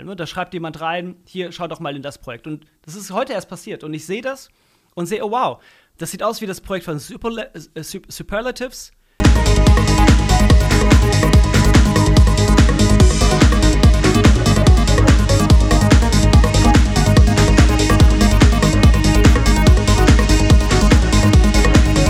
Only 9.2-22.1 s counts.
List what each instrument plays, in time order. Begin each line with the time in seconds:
Already playing: synth drone D#4, ambient pad G#4 D#5 B5
9.25 analog synth lead G#3, kick, snare, closed hi-hat, ride
9.35 analog synth bass A#1, acid bass G#3, analog synth lead A#4, cross-stick, closed hi-hat
9.46 analog synth bass G#1, acid bass G#3, analog synth lead G#3, open hi-hat
9.56 analog synth bass G#1, analog synth lead G#3, closed hi-hat
9.67 acid bass G#3, analog synth lead G#4, kick, closed hi-hat, ride
9.77 analog synth bass G#1, acid bass G#3, analog synth lead G#3, cross-stick, closed hi-hat
9.87 analog synth bass G#1, analog synth lead G#3, open hi-hat
9.98 analog synth bass G#1, acid bass G#3, analog synth lead G#4, closed hi-hat
10.08 acid bass G#3, analog synth lead G#3, kick, cross-stick, snare, closed hi-hat, ride
10.19 analog synth bass G#1, analog synth lead G#3, closed hi-hat
10.29 analog synth bass G#1, acid bass G#3, analog synth lead F#4, open hi-hat
10.40 analog synth bass G#1, acid bass G#3, analog synth lead G#3, closed hi-hat
10.50 analog synth lead G#3, kick, cross-stick, closed hi-hat, ride
10.60 analog synth bass G#1, acid bass G#3, analog synth lead G#3, closed hi-hat
10.71 analog synth bass G#1, acid bass G#3, analog synth lead G#4, snare, open hi-hat
10.81 analog synth bass G#1, analog synth lead G#3, cross-stick, closed hi-hat
10.92 acid bass G#3, analog synth lead G#3, kick, snare, open hi-hat, ride
11.02 analog synth bass A#1, acid bass G#3, analog synth lead G#4, closed hi-hat
11.12 analog synth bass G#1, analog synth lead G#3, open hi-hat
11.23 analog synth bass G#1, acid bass G#3, analog synth lead G#3, cross-stick, closed hi-hat
11.33 acid bass G#3, analog synth lead G#4, kick, closed hi-hat, ride
11.44 analog synth bass G#1, analog synth lead G#3, closed hi-hat
11.54 analog synth bass G#1, acid bass G#3, analog synth lead G#3, cross-stick, snare, open hi-hat
11.65 analog synth bass G#1, acid bass G#3, closed hi-hat
11.75 analog synth lead G#3, kick, snare, closed hi-hat, ride
11.85 analog synth bass G#1, acid bass G#3, analog synth lead G#3, closed hi-hat
11.96 analog synth bass G#1, acid bass G#3, analog synth lead D#4, cross-stick, open hi-hat
12.06 analog synth bass G#1, analog synth lead G#3, closed hi-hat
12.17 acid bass G#3, analog synth lead G#3, kick, closed hi-hat, ride
12.27 analog synth bass G#1, acid bass G#3, cross-stick, closed hi-hat
12.37 analog synth bass G#1, analog synth lead G#3, open hi-hat
12.48 analog synth bass G#1, acid bass G#3, analog synth lead G#3, closed hi-hat
12.58 acid bass G#3, analog synth lead G#3, kick, snare, open hi-hat, ride
12.69 analog synth bass G#1, analog synth lead C#4, cross-stick, closed hi-hat
12.79 analog synth bass G#1, acid bass G#3, analog synth lead G#3, open hi-hat
12.90 analog synth bass G#1, acid bass G#3, analog synth lead G#3, closed hi-hat
13.00 acid bass G#3, synth drone D#4, analog synth lead F#4, kick, closed hi-hat, crash, ride
13.10 analog synth bass G#1, analog synth lead G#3, cross-stick, closed hi-hat
13.21 analog synth bass G#1, analog synth lead G#3, acid bass A#3, wobble bass B3, open hi-hat
13.31 analog synth bass G#1, acid bass G#3, analog synth lead F#4, closed hi-hat
13.42 analog synth lead G#3, kick, snare, closed hi-hat, ride
13.52 analog synth bass G#1, analog synth lead G#3, acid bass A#3, cross-stick, closed hi-hat
13.62 analog synth bass G#1, acid bass G#3, analog synth lead D#4, open hi-hat
13.67 ambient pad A#5
13.73 analog synth bass G#1, analog synth lead G#3, closed hi-hat
13.83 analog synth lead G#3, acid bass A#3, kick, cross-stick, closed hi-hat, ride
13.94 analog synth bass G#1, analog synth lead G#3, acid bass G#3, closed hi-hat
14.04 analog synth bass G#1, analog synth lead F#4, snare, open hi-hat
14.15 analog synth bass G#1, analog synth lead G#3, acid bass A#3, closed hi-hat
14.25 analog synth lead G#3, acid bass G#3, wobble bass C#4, kick, cross-stick, snare, open hi-hat, ride
14.35 analog synth bass A#1, wobble bass C#4, analog synth lead F#4, closed hi-hat
14.46 analog synth bass G#1, analog synth lead G#3, acid bass A#3, wobble bass D#4, open hi-hat
14.56 analog synth bass G#1, analog synth lead G#3, acid bass G#3, wobble bass D#4, cross-stick, closed hi-hat
14.67 analog synth lead F#4, kick, closed hi-hat, ride
14.77 analog synth bass G#1, analog synth lead G#3, acid bass A#3, closed hi-hat
14.87 analog synth bass G#1, analog synth lead G#3, acid bass G#3, wobble bass C#4, open hi-hat
14.98 analog synth bass G#1, cross-stick, closed hi-hat
15.08 analog synth lead G#3, acid bass A#3, kick, snare, closed hi-hat, ride
15.19 analog synth bass G#1, acid bass G#3, analog synth lead G#3, closed hi-hat
15.29 analog synth bass G#1, analog synth lead C#4, cross-stick, open hi-hat
15.40 analog synth bass G#1, analog synth lead G#3, acid bass A#3, closed hi-hat
15.50 acid bass G#3, analog synth lead G#3, kick, closed hi-hat, ride
15.60 analog synth bass G#1, closed hi-hat
15.71 analog synth bass G#1, analog synth lead G#3, acid bass A#3, cross-stick, open hi-hat
15.81 analog synth bass G#1, acid bass G#3, analog synth lead G#3, closed hi-hat
15.92 analog synth lead G#3, kick, snare, closed hi-hat, ride
16.02 analog synth bass A#1, acid bass A#3, analog synth lead A#4, cross-stick, closed hi-hat
16.12 analog synth bass G#1, acid bass G#3, analog synth lead G#3, open hi-hat
16.23 analog synth bass G#1, analog synth lead G#3, closed hi-hat
16.33 acid bass A#3, analog synth lead G#4, kick, closed hi-hat, ride
16.44 analog synth bass G#1, acid bass G#3, analog synth lead G#3, cross-stick, closed hi-hat
16.54 analog synth bass G#1, analog synth lead G#3, wobble bass B3, open hi-hat
16.65 analog synth bass G#1, acid bass A#3, analog synth lead G#4, closed hi-hat
16.75 analog synth lead G#3, acid bass G#3, kick, cross-stick, snare, closed hi-hat, ride
16.85 analog synth bass G#1, analog synth lead G#3, closed hi-hat
16.96 analog synth bass G#1, acid bass A#3, analog synth lead F#4, open hi-hat
17.06 analog synth bass G#1, analog synth lead G#3, acid bass G#3, closed hi-hat
17.17 analog synth lead G#3, kick, cross-stick, closed hi-hat, ride
17.27 analog synth bass G#1, analog synth lead G#3, acid bass A#3, closed hi-hat
17.37 analog synth bass G#1, acid bass G#3, analog synth lead G#4, snare, open hi-hat
17.48 analog synth bass G#1, analog synth lead G#3, cross-stick, closed hi-hat
17.58 analog synth lead G#3, acid bass A#3, wobble bass C#4, kick, snare, open hi-hat, ride
17.69 analog synth bass A#1, acid bass G#3, wobble bass C#4, analog synth lead G#4, closed hi-hat
17.79 analog synth bass G#1, analog synth lead G#3, open hi-hat
17.90 analog synth bass G#1, analog synth lead G#3, acid bass A#3, cross-stick, closed hi-hat
18.00 acid bass G#3, wobble bass B3, analog synth lead G#4, kick, closed hi-hat, ride
18.10 analog synth bass G#1, analog synth lead G#3, closed hi-hat
18.21 analog synth bass G#1, analog synth lead G#3, acid bass A#3, cross-stick, open hi-hat
18.31 analog synth bass G#1, acid bass G#3, closed hi-hat
18.42 analog synth lead G#3, kick, snare, closed hi-hat, ride
18.52 analog synth bass G#1, analog synth lead G#3, acid bass A#3, closed hi-hat
18.62 analog synth bass G#1, acid bass G#3, analog synth lead D#4, cross-stick, open hi-hat
18.73 analog synth bass G#1, analog synth lead G#3, wobble bass C#4, closed hi-hat
18.83 analog synth lead G#3, acid bass A#3, wobble bass C#4, kick, closed hi-hat, ride
18.94 analog synth bass G#1, acid bass G#3, cross-stick, closed hi-hat
19.04 analog synth bass G#1, analog synth lead G#3, open hi-hat
19.15 analog synth bass G#1, acid bass G#3, analog synth lead G#3, closed hi-hat
19.25 analog synth lead G#3, acid bass A#3, kick, snare, open hi-hat, ride
19.35 analog synth bass A#1, analog synth lead C#4, cross-stick, closed hi-hat
19.46 analog synth bass G#1, analog synth lead G#3, acid bass A#3, open hi-hat
19.56 analog synth bass G#1, analog synth lead G#3, acid bass D#4, closed hi-hat
19.67 acid bass G#3, analog synth lead F#4, kick, closed hi-hat, ride
19.77 analog synth bass G#1, analog synth lead G#3, cross-stick, closed hi-hat
19.87 analog synth bass G#1, analog synth lead G#3, acid bass G#3, wobble bass B3, open hi-hat
19.98 analog synth bass G#1, acid bass G#3, analog synth lead F#4, closed hi-hat
20.08 analog synth lead G#3, kick, snare, closed hi-hat, ride
20.19 analog synth bass G#1, analog synth lead G#3, acid bass G#3, cross-stick, closed hi-hat
20.29 analog synth bass G#1, acid bass G#3, analog synth lead D#4, open hi-hat
20.33 ambient pad F#5
20.40 analog synth bass G#1, analog synth lead G#3, closed hi-hat
20.50 analog synth lead G#3, acid bass G#3, kick, cross-stick, closed hi-hat, ride
20.60 analog synth bass G#1, analog synth lead G#3, acid bass G#3, closed hi-hat
20.71 analog synth bass G#1, analog synth lead F#4, snare, open hi-hat
20.81 analog synth bass G#1, analog synth lead G#3, acid bass G#3, closed hi-hat
20.92 analog synth lead G#3, acid bass G#3, wobble bass C#4, kick, cross-stick, snare, open hi-hat, ride
21.02 analog synth bass A#1, wobble bass C#4, analog synth lead F#4, closed hi-hat
21.12 analog synth bass G#1, analog synth lead G#3, acid bass G#3, wobble bass D#4, open hi-hat
21.23 analog synth bass G#1, analog synth lead G#3, acid bass G#3, wobble bass D#4, cross-stick
21.33 analog synth lead F#4, kick, closed hi-hat, ride
21.44 analog synth bass G#1, analog synth lead G#3, acid bass G#3, closed hi-hat
21.54 analog synth bass G#1, analog synth lead G#3, acid bass G#3, wobble bass C#4, open hi-hat
21.65 analog synth bass G#1, cross-stick, closed hi-hat
21.75 analog synth lead G#3, acid bass G#3, kick, snare, closed hi-hat, ride
21.85 analog synth bass G#1, analog synth lead G#3, acid bass G#3, closed hi-hat
21.96 analog synth bass G#1, analog synth lead C#4, cross-stick, open hi-hat
22.06 analog synth bass G#1, analog synth lead G#3, acid bass G#3, closed hi-hat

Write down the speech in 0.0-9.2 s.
Ne? Da schreibt jemand rein, hier, schau doch mal in das Projekt. Und das ist heute erst passiert. Und ich sehe das und sehe, oh wow, das sieht aus wie das Projekt von Superla äh, Superlatives,